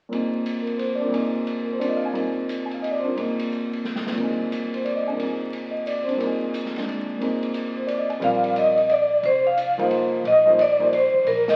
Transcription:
0.09 grand piano A#2 A#3 C4 D#4, ride
0.14 grand piano G#4
0.46 hi-hat pedal, ride
0.62 grand piano A#4
0.67 ride
0.78 grand piano C5, ride
0.95 grand piano C4 D5
1.00 grand piano D4 F4 A#4
1.08 grand piano A#2 A#3 C4 D#4
1.13 grand piano G#4, ride
1.47 ride
1.63 grand piano A#4
1.71 grand piano C5
1.79 grand piano C4 D4 F4 A#4 D5, hi-hat pedal, ride
1.89 grand piano D#5
1.97 grand piano F5
2.05 grand piano G#5
2.13 grand piano A#2 A#3 C4 D#4 G#4, ride
2.49 hi-hat pedal, ride
2.66 grand piano G#5
2.71 grand piano F5, ride
2.82 grand piano D#5, ride
2.91 grand piano D5
3.00 grand piano C4 C5
3.04 grand piano D4 F4 A#4
3.16 grand piano A#2 A#3 C4 D#4 G#4, ride
3.39 ride
3.52 hi-hat pedal
3.73 ride
3.85 snare
3.96 snare
4.07 snare
4.12 grand piano A#2 A#3
4.18 grand piano C4 D#4, kick, ride
4.23 grand piano G#4
4.52 hi-hat pedal, ride
4.74 grand piano C5, ride
4.85 grand piano D5, ride
4.96 grand piano D#5
5.06 grand piano C4 D4 G#4 G#5
5.14 grand piano A#2 A#3
5.19 grand piano C4 D#4, ride
5.25 grand piano G#4
5.53 ride
5.71 grand piano D#5
5.87 grand piano D5, hi-hat pedal, ride
6.03 grand piano C4 C5
6.08 grand piano D4 G#4, ride
6.15 grand piano A#2 A#3
6.20 grand piano C4 D#4, ride
6.26 grand piano G#4
6.54 hi-hat pedal, ride
6.65 snare
6.74 grand piano G#3 D4, snare, ride
6.89 ride
7.18 grand piano A#2 A#3 C4 D#4, ride
7.23 grand piano G#4
7.43 ride
7.54 hi-hat pedal, ride
7.76 grand piano C5
7.87 grand piano D5, hi-hat pedal, ride
7.98 grand piano D#5
8.10 grand piano G#5, ride
8.20 upright bass A#1, grand piano G3 C4 F4 A#4 D5, ride
8.24 vibraphone F5
8.44 ride
8.56 vibraphone D#5, hi-hat pedal, ride
8.77 ride
8.89 vibraphone D5, ride
9.23 upright bass F1, vibraphone C5, ride
9.47 vibraphone F5
9.57 hi-hat pedal, ride
9.78 grand piano F3 A#3 D#4 G#4 C5, ride
9.91 ride
10.24 upright bass A#1, ride
10.28 vibraphone D#5
10.45 grand piano F3 A#3 D#4 G#4 C5
10.59 vibraphone D5, hi-hat pedal, ride
10.79 grand piano F3 A#3 D#4 G#4 C5
10.93 vibraphone C5, ride
11.14 muted upright bass stroke, kick
11.24 upright bass A#1, vibraphone A#4, ride
11.48 vibraphone D#5, snare, ride

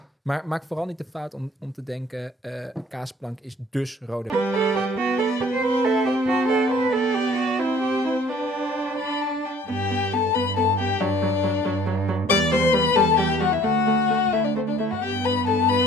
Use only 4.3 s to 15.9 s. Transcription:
4.32 viola G3, violin B4 G5, cello B4
4.53 cello A4, violin D5 B5
4.75 cello G4, violin B4 G5
4.97 viola B3, cello F#4, violin B4 G5
5.19 cello A4, violin D5 B5
5.41 cello G4, violin B4 G5
5.52 cello C5
5.63 viola C4, cello B4, violin C5 G5
5.85 cello A4, violin E5 A5
6.06 cello G4, violin C5 G5
6.27 cello F#4, violin C5 A5
6.49 cello A4, violin D5 F#5
6.71 cello B4, violin C5 A5
6.92 viola B3, cello A4, violin D5 G5
7.14 cello G4
7.37 cello F#4
7.59 viola C4, cello E4, violin C5 G5
7.82 cello G4
8.05 cello E4
8.29 cello D4, viola D4, violin B4 G5
8.64 violin C5
8.98 viola D4, violin D5 B5
9.22 violin A5
9.45 violin G5
9.68 cello G2, viola B3, violin G4 G5
9.91 viola B3
10.13 viola B3, violin A4 A5
10.34 cello G2, viola B3, violin B4 B5
10.56 viola B3, violin A4 A5
10.78 viola B3, violin G4 G5
11.00 cello G2, viola F#3, violin D4 D5
11.22 viola F#3
11.44 viola F#3
11.65 cello G2, viola F#3
11.87 viola F#3
12.09 viola F#3
12.30 cello E2, viola G3, violin D5 D6
12.52 viola G3, violin C5 C6
12.72 viola G3, violin B4 B5
12.95 cello E2, viola G3, violin A4 A5
13.17 viola G3, violin G4 G5
13.40 viola G3, violin F#4 F#5
13.52 violin E4 E5
13.63 cello D2, viola A3, violin F#4 F#5
13.87 viola A3
14.10 viola A3
14.32 cello D2, viola A3, violin E4 E5
14.44 violin D4 D5
14.56 viola A3, violin C4 C5
14.67 violin D4 D5
14.79 viola A3, violin E4 E5
14.91 violin F#4 F#5
15.01 cello G2, viola B3, violin G4 G5
15.24 violin B4 B5
15.47 violin A4 A5
15.69 violin B4 B5

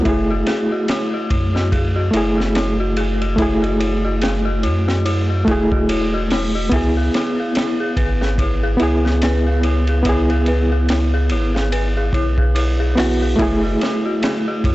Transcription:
0.02 sub bass F#1, reed electric piano A3 E4, synth bell E4, kick, ride
0.09 reed electric piano G#4
0.30 synth bell F#4
0.46 synth bell G#4, snare, ride
0.72 synth bell F#4
0.88 synth bell E4, snare, ride
1.14 synth bell F#4
1.30 sub bass F#2, synth bell E4, kick, ride
1.55 synth bell F#4, snare
1.72 synth bell G#4, kick, ride
1.95 synth bell F#4
2.11 sub bass F#1, reed electric piano A3 E4, synth bell E4, ride
2.17 reed electric piano G#4
2.38 synth bell F#4, snare
2.55 synth bell E4, snare, ride
2.80 synth bell F#4
2.97 synth bell G#4, ride
3.21 synth bell F#4, ride
3.36 reed electric piano A3 E4, synth bell E4, kick, ride
3.42 reed electric piano G#4
3.62 synth bell F#4, ride
3.79 synth bell E4, ride
4.04 synth bell F#4
4.21 synth bell G#4, snare, ride
4.45 synth bell F#4
4.63 sub bass F#2, synth bell E4, ride
4.88 synth bell F#4, snare
5.05 synth bell E4, ride
5.30 synth bell F#4
5.45 sub bass E1, reed electric piano A3 E4, synth bell G#4, kick, ride
5.51 reed electric piano G#4
5.72 synth bell F#4, kick
5.89 synth bell E4, ride
6.14 synth bell F#4
6.31 synth bell E4, snare, open hi-hat
6.55 synth bell F#4
6.69 sub bass C#2, reed electric piano B3 E4, synth bell B4, kick, ride
6.76 reed electric piano G#4
6.97 synth bell G#4
7.14 synth bell E4, snare, ride
7.40 synth bell G#4
7.55 synth bell E4, snare, ride
7.80 synth bell G#4
7.97 sub bass G#1, synth bell B4, kick, ride
8.21 synth bell G#4, snare
8.38 synth bell E4, kick, ride
8.63 synth bell G#4
8.77 reed electric piano B3 E4, ride
8.81 sub bass C#2, synth bell E4, reed electric piano G#4
9.05 synth bell G#4, snare
9.22 synth bell B4, snare, ride
9.47 synth bell G#4
9.63 synth bell E4, ride
9.87 synth bell G#4, ride
10.03 reed electric piano B3 E4, synth bell E4, kick, ride
10.09 reed electric piano G#4
10.30 synth bell G#4, ride
10.46 synth bell B4, ride
10.72 synth bell G#4
10.89 synth bell E4, snare, ride
11.14 synth bell G#4
11.29 sub bass G#1, synth bell E4, ride
11.55 synth bell G#4, snare
11.72 synth bell B4, ride
11.97 synth bell G#4
12.13 sub bass B1, synth bell E4, kick, ride
12.38 synth bell G#4, kick
12.55 synth bell E4, ride
12.80 synth bell G#4
12.95 reed electric piano B3 E4 F#4, synth bell B4, snare, open hi-hat
13.22 synth bell G#4
13.36 sub bass F#1, reed electric piano A3 E4, synth bell E4, kick, ride
13.42 reed electric piano G#4
13.63 synth bell F#4
13.81 synth bell E4, snare, ride
14.05 synth bell F#4
14.23 synth bell G#4, snare, ride
14.48 synth bell F#4
14.64 sub bass F#2, synth bell E4, kick, ride

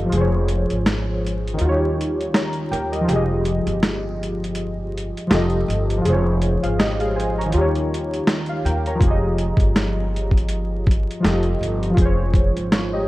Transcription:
Already playing: synth keys F3 F4 G4 A4 D#5 F5
0.05 synth keys F3 F4
0.12 upright bass F1, synth keys G#4, closed hi-hat
0.17 synth keys C5 C#5
0.48 closed hi-hat
0.70 upright bass G#1, closed hi-hat
0.86 snare, closed hi-hat
1.27 closed hi-hat
1.48 closed hi-hat
1.54 synth keys D#3 D#4
1.59 upright bass D#2, synth keys F4, closed hi-hat
1.65 synth keys F#4 C#5
1.71 synth keys G4
2.01 closed hi-hat
2.21 closed hi-hat
2.34 synth keys C#5 A#5, snare, closed hi-hat
2.53 closed hi-hat
2.71 upright bass D#2, synth keys A#4 G5, closed hi-hat
2.92 synth keys G4 D#5, closed hi-hat
3.01 synth keys F3 F4
3.08 upright bass F1, synth keys G4 G#4, closed hi-hat
3.16 synth keys D#5
3.45 closed hi-hat
3.67 upright bass G1, closed hi-hat
3.83 snare, closed hi-hat
4.23 closed hi-hat
4.44 closed hi-hat
4.55 closed hi-hat
4.98 closed hi-hat
5.17 closed hi-hat
5.27 upright bass F1, synth keys F3 F4 G4, snare
5.32 synth keys A4 D#5, closed hi-hat
5.50 closed hi-hat
5.68 upright bass G1, closed hi-hat
5.90 closed hi-hat
5.97 synth keys F3 F4
6.05 upright bass F1, synth keys G#4, closed hi-hat
6.09 synth keys C5 C#5
6.42 closed hi-hat
6.63 upright bass G#1, synth keys G#4 F5, closed hi-hat
6.79 synth keys G4 D#5, snare, closed hi-hat
7.00 synth keys G#4 F5, closed hi-hat
7.16 synth keys C5 G#5, closed hi-hat
7.38 synth keys C#5 A#5, closed hi-hat
7.46 synth keys D#3
7.50 synth keys D#4 F4, closed hi-hat
7.54 upright bass D#2, synth keys G4
7.61 synth keys C#5
7.75 closed hi-hat
7.94 closed hi-hat
8.14 closed hi-hat
8.27 snare, closed hi-hat
8.46 synth keys F5, closed hi-hat
8.65 upright bass D#2, synth keys A#4 G5, closed hi-hat
8.86 synth keys C#5 A#5, closed hi-hat
8.95 synth keys F3
8.99 upright bass F1, synth keys F4 G4, kick, closed hi-hat
9.07 synth keys G#4 D#5
9.38 closed hi-hat
9.57 upright bass G1, kick, closed hi-hat
9.76 snare, closed hi-hat
10.16 closed hi-hat
10.31 kick
10.37 closed hi-hat
10.49 closed hi-hat
10.87 kick
10.91 closed hi-hat
11.11 closed hi-hat
11.20 synth keys F3 F4
11.24 upright bass F1, synth keys G4 A4 D#5, snare, closed hi-hat
11.43 closed hi-hat
11.61 upright bass G1, closed hi-hat
11.83 closed hi-hat
11.90 synth keys F3 F4
11.97 upright bass F1, synth keys G#4, kick, closed hi-hat
12.02 synth keys C5 C#5
12.34 kick, closed hi-hat
12.56 upright bass G#1, closed hi-hat
12.72 synth keys F4 C#5, snare, closed hi-hat
12.93 synth keys G4 D#5

